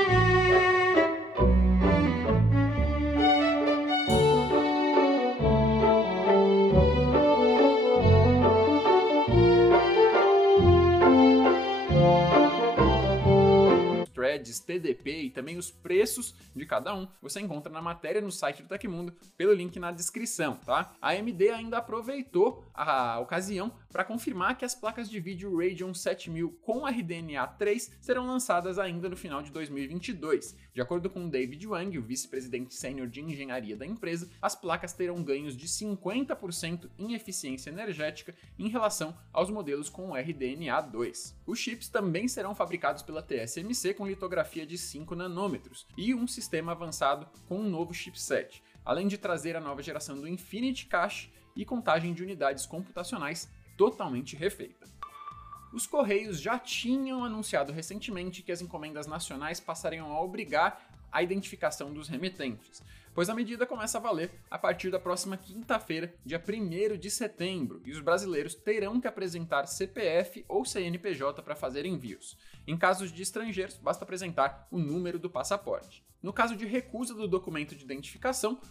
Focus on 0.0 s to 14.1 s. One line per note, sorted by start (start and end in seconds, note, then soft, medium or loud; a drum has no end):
0.09 0.44 A1 medium
0.09 0.94 F#4 medium
0.52 0.85 G4 medium
0.52 0.85 C#5 medium
0.52 0.85 E5 medium
0.95 1.03 E4 medium
0.95 1.29 G4 medium
0.95 1.29 C#5 medium
0.95 1.28 E5 medium
1.39 1.74 B1 medium
1.39 1.81 F#3 medium
1.39 1.73 F#4 soft
1.39 1.72 B4 soft
1.39 1.72 D5 medium
1.84 2.19 E2 medium
1.84 2.06 D4 medium
1.84 2.17 G4 medium
1.84 2.17 B4 soft
1.84 2.17 E5 soft
2.06 2.28 B3 medium
2.28 2.64 A1 medium
2.28 2.37 A3 medium
2.28 2.62 A4 soft
2.28 2.61 C#5 soft
2.28 2.62 E5 soft
2.51 2.73 C#4 medium
2.73 3.10 D2 soft
2.73 3.84 D4 medium
3.19 3.53 A4 soft
3.19 3.52 F#5 soft
3.19 3.40 F#5 soft
3.43 3.51 E5 soft
3.65 3.99 A4 soft
3.65 3.74 D5 soft
3.65 3.98 F#5 soft
3.89 4.10 F#5 soft
4.08 4.44 D2 medium
4.08 4.45 D2 medium
4.08 4.18 F#3 medium
4.08 4.50 A4 medium
4.08 triangle soft
4.32 4.41 B3 medium
4.52 4.95 D4 medium
4.52 5.41 F#4 medium
4.52 4.86 F#4 medium
4.52 4.86 A4 soft
4.52 4.86 D5 soft
4.96 5.18 C#4 medium
4.96 5.30 F#4 medium
4.96 5.30 A4 medium
4.96 5.30 A4 soft
4.96 5.29 D5 soft
5.17 5.28 B3 medium
5.40 5.75 C#2 medium
5.40 5.76 C#2 medium
5.40 5.82 A3 medium
5.40 6.27 E4 medium
5.83 6.05 A3 medium
5.83 6.17 G4 soft
5.83 6.17 A4 medium
5.83 6.17 A4 soft
5.83 6.17 E5 soft
6.04 6.27 F#3 medium
6.26 6.70 G3 medium
6.26 6.61 G4 soft
6.26 6.72 A4 medium
6.26 6.61 A4 medium
6.26 6.61 E5 medium
6.30 6.62 A4 medium
6.70 7.06 D2 medium
6.70 6.80 F#3 medium
6.70 7.14 B4 medium
6.92 7.14 B3 medium
7.15 7.36 D4 medium
7.15 7.48 F#4 soft
7.15 7.99 A4 medium
7.15 7.47 A4 soft
7.15 7.48 A4 medium
7.15 7.47 D5 soft
7.36 7.58 B3 medium
7.58 7.68 C#4 medium
7.58 7.90 F#4 soft
7.58 7.90 A4 medium
7.58 7.90 A4 soft
7.58 7.90 D5 medium
7.81 8.01 B3 medium
8.01 8.35 F#1 medium
8.01 8.35 F#2 medium
8.01 8.23 A3 medium
8.01 8.43 F#4 medium
8.25 8.45 B3 medium
8.44 8.66 A3 medium
8.44 8.76 F#4 medium
8.44 8.76 A4 medium
8.44 8.76 A4 soft
8.44 9.29 A4 medium
8.44 8.76 D5 medium
8.67 8.76 D4 medium
8.87 9.20 F#4 medium
8.87 8.98 F#4 medium
8.87 9.19 A4 medium
8.87 9.19 D5 medium
9.10 9.20 D4 medium
9.30 9.64 A#1 medium
9.30 9.64 A#2 medium
9.30 9.94 F4 medium
9.30 9.72 A#4 medium
9.73 10.05 F4 medium
9.73 10.15 G4 medium
9.73 10.05 A#4 medium
9.73 10.06 D5 medium
9.73 10.06 F5 medium
9.96 10.06 A4 medium
10.15 10.48 F4 medium
10.15 11.04 F4 medium
10.15 10.60 G4 medium
10.15 10.48 A#4 medium
10.15 10.49 D5 medium
10.15 10.49 F5 medium
10.60 10.94 F1 medium
10.60 10.94 F2 medium
10.60 11.03 F4 medium
11.03 11.46 C4 medium
11.03 11.35 F4 medium
11.03 11.36 A4 medium
11.03 11.46 A4 medium
11.03 11.36 C5 medium
11.03 11.36 F5 medium
11.46 11.79 F4 medium
11.46 11.90 G4 medium
11.46 11.79 A4 medium
11.46 11.79 C5 medium
11.46 11.79 F5 medium
11.89 12.25 D2 medium
11.89 12.31 F3 medium
11.89 12.76 F4 medium
12.35 12.45 D4 medium
12.35 12.68 F4 medium
12.35 12.67 A4 medium
12.35 12.68 D5 medium
12.35 12.68 F5 medium
12.58 12.67 A#3 medium
12.79 13.14 C2 medium
12.79 13.01 A3 medium
12.79 13.13 E4 medium
12.79 13.23 G4 medium
12.79 13.13 A#4 medium
12.79 13.13 C5 medium
13.03 13.13 G3 medium
13.24 13.60 F1 medium
13.24 13.60 F2 medium
13.24 13.68 G3 medium
13.24 14.06 A4 medium
13.69 14.06 F3 medium
13.69 13.77 C4 medium
13.69 14.03 F4 medium
13.69 14.03 A4 medium
13.69 14.03 C5 soft
13.92 14.00 A#3 soft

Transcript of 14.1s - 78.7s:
threads, TDP e também os preços de cada um você encontra na matéria no site do Tecmundo pelo link na descrição, tá? A AMD ainda aproveitou a ocasião para confirmar que as placas de vídeo Radeon 7000 com RDNA 3 serão lançadas ainda no final de 2022. De acordo com David Wang, o vice-presidente sênior de engenharia da empresa, as placas terão ganhos de 50% em eficiência energética em relação aos modelos com RDNA 2. Os chips também serão fabricados pela TSMC com litografia de 5 nanômetros e um sistema avançado com um novo chipset, além de trazer a nova geração do Infinity Cache e contagem de unidades computacionais totalmente refeita. Os Correios já tinham anunciado recentemente que as encomendas nacionais passariam a obrigar a identificação dos remetentes, pois a medida começa a valer a partir da próxima quinta-feira, dia 1 de setembro, e os brasileiros terão que apresentar CPF ou CNPJ para fazer envios. Em casos de estrangeiros, basta apresentar o número do passaporte. No caso de recusa do documento de identificação,